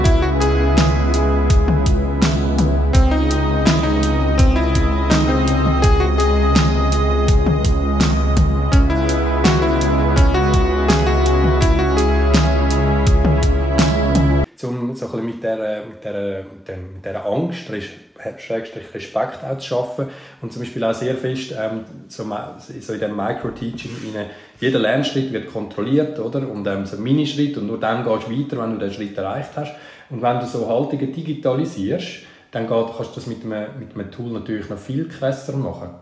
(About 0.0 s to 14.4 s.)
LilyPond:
<<
  \new Staff \with { instrumentName = "Electric grand piano" } { \time 4/4 \key cis \minor \tempo 4 = 83 e'16 fis'16 gis'2 r4. | bis16 dis'8. e'16 dis'8. bis16 e'8. dis'16 bis8. | gis'16 fis'16 gis'2 r4. | cis'16 e'8. fis'16 e'8. cis'16 fis'8. gis'16 fis'8. |
e'16 fis'16 gis'2 r4. | }
  \new Staff \with { instrumentName = "Analog synth pad" } { \time 4/4 \key cis \minor << { <cis gis e'>1 | <bis, dis''>1~ | <bis, dis''>1 | <cis e'>1~ |
<cis e'>1 | } \\ { b1 | gis1~ | gis1 | b1 |
cis'1 | } >> }
  \new Staff \with { instrumentName = "Detuned saw bass" } { \clef bass \time 4/4 \key cis \minor cis,1 | cis,1~ | cis,1 | cis,1~ |
cis,1 | }
  \new DrumStaff \with { instrumentName = "Drums" } \drummode { \time 4/4 <hh bd>8 hh8 <hh sn>8 hh8 <hh bd>16 toml16 <hh bd>8 <hh sn>8 <hh toml>8 | <hh bd>8 hh8 <hh sn>8 hh8 <hh bd>8 <hh bd>8 <hh sn>8 hh16 toml16 | <hh bd>8 hh8 <hh sn>8 hh8 <hh bd>16 toml16 <hh bd>8 <hh sn>8 <hh bd toml>8 | <hh bd>8 hh8 <hh sn>8 hh8 <hh bd>8 <hh bd>8 <hh sn>8 hh16 toml16 |
<hh bd>8 hh8 <hh sn>8 hh8 <hh bd>16 toml16 <hh bd>8 <hh sn>8 <hh toml>8 | }
>>